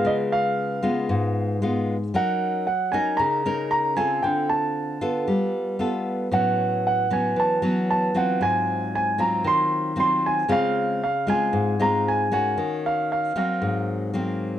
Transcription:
<<
  \new Staff \with { instrumentName = "Grand piano" } { \time 4/4 \key des \major \tempo 4 = 115 ees''8 f''4. r2 | ges''4 ges''8 aes''8 bes''4 bes''8 aes''8 | g''8 a''4. r2 | fis''4 fis''8 aes''8 a''4 a''8 fis''8 |
aes''4 aes''8 bes''8 c'''4 c'''8 aes''8 | f''4 f''8 aes''4 bes''8 aes''8 aes''8~ | aes''8 f''8 f''8 f''2 r8 | }
  \new Staff \with { instrumentName = "Nylon-string guitar" } { \time 4/4 \key des \major << { <aes ces' f'>4. <aes ces' f'>4. <aes ces' f'>8 r8 | <des' ees' bes'>4 r8 <des' ees' bes'>4 <des' ees' bes'>4 <c' f' a'>8~ | <c' f' a'>4. <ces' f' a'>4. <b f' a'>4 | <fis b cis'>4. <fis b cis'>4 <fis b cis'>4 <fis c' f'>8~ |
<fis c' f'>4. <ges c' f'>4. <ges c' f'>4 | <aes c' f'>4 r8 <aes c' f'>4 <aes c' f'>4 <bes des' ges'>8~ | <bes des' ges'>4. <ges bes c'>4. <ges bes c'>4 | } \\ { des2 aes,2 | ges2 des2 | d2 g2 | a,2 e2 |
aes,2 ees2 | des2 aes,2 | ees2 aes,2 | } >> }
>>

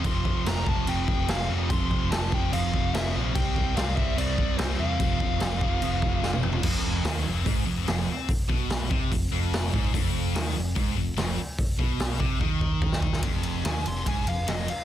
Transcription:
<<
  \new Staff \with { instrumentName = "Lead electric guitar" } { \time 4/4 \key c \mixolydian \tempo 4 = 146 c'''4 bes''8 a''8 g''4 f''8 r8 | c'''4 a''8 g''8 f''4 e''8 r8 | g''4 f''8 e''8 d''4 c''8 f''8~ | f''2.~ f''8 r8 |
\key c \dorian r1 | r1 | r1 | r1 |
r4 aes''8 c'''8 aes''8 f''8 ees''8 f''8 | }
  \new Staff \with { instrumentName = "Distorted electric guitar" } { \clef bass \time 4/4 \key c \mixolydian <f, c f>4 <f, c f>8 <f, c f>8 <f, c f>4 <f, c f>8 <f, c f>8 | <f, c f>4 <f, c f>8 <f, c f>8 <f, c f>4 <f, c f>8 <f, c f>8 | <c g c'>4 <c g c'>8 <c g c'>8 <c g c'>4 <c g c'>8 <c g c'>8 | <f, c f>4 <f, c f>8 <f, c f>8 <f, c f>4 <f, c f>8 <f, c f>8 |
\key c \dorian f,4 ees8 f,8 aes,8 f,8 f,8 r8 | r8 b,4 c8 f,8 f,4 aes,8 | f,4 ees8 f,8 aes,8 f,8 f,8 r8 | r8 b,4 c8 ees2 |
f,4 ees8 f,8 aes,8 f,8 f,8 r8 | }
  \new Staff \with { instrumentName = "Overdriven electric guitar" } { \clef bass \time 4/4 \key c \mixolydian <f, c f>4 <f, c f>8 <f, c f>8 <f, c f>4 <f, c f>8 <f, c f>8 | <f, c f>4 <f, c f>8 <f, c f>8 <f, c f>4 <f, c f>8 <f, c f>8 | <c g c'>4 <c g c'>8 <c g c'>8 <c g c'>4 <c g c'>8 <c g c'>8 | <f, c f>4 <f, c f>8 <f, c f>8 <f, c f>4 <f, c f>8 <f, c f>8 |
\key c \dorian f,4 ees8 f,8 aes,8 f,8 f,8 r8 | r8 b,4 c8 f,8 f,4 aes,8 | f,4 ees8 f,8 aes,8 f,8 f,8 r8 | r8 b,4 c8 ees2 |
f,4 ees8 f,8 aes,8 f,8 f,8 r8 | }
  \new Staff \with { instrumentName = "Overdriven electric guitar" } { \clef bass \time 4/4 \key c \mixolydian <f, c f>4 <f, c f>8 <f, c f>8 <f, c f>4 <f, c f>8 <f, c f>8 | <f, c f>4 <f, c f>8 <f, c f>8 <f, c f>4 <f, c f>8 <f, c f>8 | <c g c'>4 <c g c'>8 <c g c'>8 <c g c'>4 <c g c'>8 <c g c'>8 | <f, c f>4 <f, c f>8 <f, c f>8 <f, c f>4 <f, c f>8 <f, c f>8 |
\key c \dorian f,4 ees8 f,8 aes,8 f,8 f,8 r8 | r8 b,4 c8 f,8 f,4 aes,8 | f,4 ees8 f,8 aes,8 f,8 f,8 r8 | r8 b,4 c8 ees2 |
r1 | }
  \new Staff \with { instrumentName = "Picked electric bass" } { \clef bass \time 4/4 \key c \mixolydian f,,8 f,,8 f,,4 f,,8 f,,8 f,,8 f,,8 | f,,4 f,,4 f,,8 f,,8 f,,8 bes,,8 | c,8 c,8 c,4 c,8 c,8 c,8 e,8 | f,,4 f,,4 f,,8 f,,8 f,,8 f,,8 |
\key c \dorian f,,4 ees,8 f,,8 aes,,8 f,,8 f,,8 r8 | r8 b,,4 c,8 f,,8 f,,4 aes,,8 | f,,4 ees,8 f,,8 aes,,8 f,,8 f,,8 r8 | r8 b,,4 c,8 ees,2 |
f,,4 ees,8 f,,8 aes,,8 f,,8 f,,8 r8 | }
  \new DrumStaff \with { instrumentName = "Drums" } \drummode { \time 4/4 <cymc bd>8 bd8 <cymc sn>8 bd8 cymc8 bd8 <cymc sn>4 | <cymc bd>8 bd8 <cymc sn>8 bd8 cymc8 bd8 <cymc sn>4 | <cymc bd>8 bd8 <cymc sn>8 bd8 cymc8 bd8 <cymc sn>4 | <cymc bd>8 bd8 <cymc sn>8 bd8 cymc8 bd8 sn16 tommh16 toml16 tomfh16 |
<cymc bd>4 <hho sn>4 <hho bd>4 <hho sn>4 | <hho bd>8 bd8 <hho sn>8 bd8 <hho bd>4 <hho sn>8 bd8 | <hho bd>4 <hho sn>4 <hho bd>4 <hho sn>4 | <hho bd>8 bd8 <hho sn>8 bd8 bd8 bd8 bd16 sn16 bd16 sn16 |
<bd cymr>8 cymr8 <cymr sn>8 cymr8 <bd cymr>8 cymr8 <cymr sn>8 cymr8 | }
>>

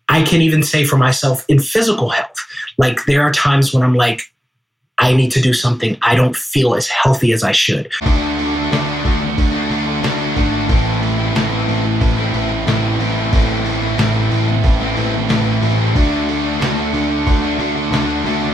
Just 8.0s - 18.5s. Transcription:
<<
  \new Staff \with { instrumentName = "Distorted electric guitar" } { \time 4/4 \key a \dorian \tempo 4 = 91 <d a d' fis'>8. <a d' fis'>16 <d a d' fis'>16 <a d' fis'>4 <a d' fis'>16 <d a d' fis'>8 <d a d' fis'>8 <d a d' fis'>16 <a d' fis'>16 | <a, e a c' e'>8. <a c' e'>16 <a, e a c' e'>16 <a c' e'>4 <a c' e'>16 <e a c' e'>8 <a, e a c' e'>8 <e a c' e'>16 <a c' e'>16 | <a, e a c' e'>8. <a c' e'>16 <a, e a c' e'>16 <a c' e'>4 <a c' e'>16 <e a c' e'>8 <a, e a c' e'>8 <e a c' e'>16 <a c' e'>16 | <d a d' fis'>8. <a d' fis'>16 <d a d' fis'>16 <a d' fis'>4 <a d' fis'>16 <d a d' fis'>8 <d a d' fis'>8 <d a d' fis'>16 <a d' fis'>16 | }
  \new Staff \with { instrumentName = "Distorted electric guitar" } { \time 4/4 \key a \dorian <d a d' fis'>8 <d a d' fis'>16 <a d' fis'>16 <d a d' fis'>16 <a d' fis'>16 <d a d' fis'>8. <a d' fis'>16 <d a d' fis'>16 <a d' fis'>16 <d a d' fis'>8 <d a d' fis'>16 <a d' fis'>16 | <a, e a c' e'>8 <e a c' e'>16 <a c' e'>16 <a, e a c' e'>16 <a c' e'>16 <e a c' e'>8. <a c' e'>16 <e a c' e'>16 <a c' e'>16 <a, e a c' e'>8 <e a c' e'>16 <a c' e'>16 | <a, e a c' e'>8 <e a c' e'>16 <a c' e'>16 <a, e a c' e'>16 <a c' e'>16 <e a c' e'>8. <a c' e'>16 <e a c' e'>16 <a c' e'>16 <a, e a c' e'>8 <e a c' e'>16 <a c' e'>16 | <d a d' fis'>8 <d a d' fis'>16 <a d' fis'>16 <d a d' fis'>16 <a d' fis'>16 <d a d' fis'>8. <a d' fis'>16 <d a d' fis'>16 <a d' fis'>16 <d a d' fis'>8 <d a d' fis'>16 <a d' fis'>16 | }
  \new Staff \with { instrumentName = "Distorted electric guitar" } { \clef bass \time 4/4 \key a \dorian <d a d'>4 <d a d'>8 <d a d'>8 <d a d'>4 <d a d'>8 <d a d'>8 | <a, e a>4 <a, e a>8 <a, e a>8 <a, e a>4 <a, e a>8 <a, e a>8 | <a, e a>4 <a, e a>8 <a, e a>8 <a, e a>4 <a, e a>8 <a, e a>8 | <d a d'>4 <d a d'>8 <d a d'>8 <d a d'>4 <d a d'>8 <d a d'>8 | }
  \new Staff \with { instrumentName = "Picked electric bass" } { \clef bass \time 4/4 \key a \dorian d,4 d,8 d,8 d,8 d,8 d,8 gis,,8 | a,,4 a,,8 a,,8 a,,8 a,,8 a,,8 a,,8 | a,,4 a,,8 a,,8 a,,8 a,,8 a,,8 a,,8 | d,4 d,8 d,8 d,8 d,8 d,8 d,8 | }
  \new DrumStaff \with { instrumentName = "Drums" } \drummode { \time 4/4 <cymc bd>8 cymc8 <cymc sn>8 <cymc bd>8 <cymc bd>8 cymc8 <cymc sn>8 <cymc bd sn>8 | <cymc bd>8 cymc8 <cymc sn>8 cymc8 <cymc bd>8 cymc8 <cymc sn>8 cymc8 | <cymc bd>8 cymc8 <cymc sn>8 cymc8 <cymc bd>8 cymc8 <cymc sn>8 cymc8 | <cymc bd>8 cymc8 <cymc sn>8 cymc8 <cymc bd>8 cymc8 <cymc sn>8 <cymc sn>16 sn16 | }
>>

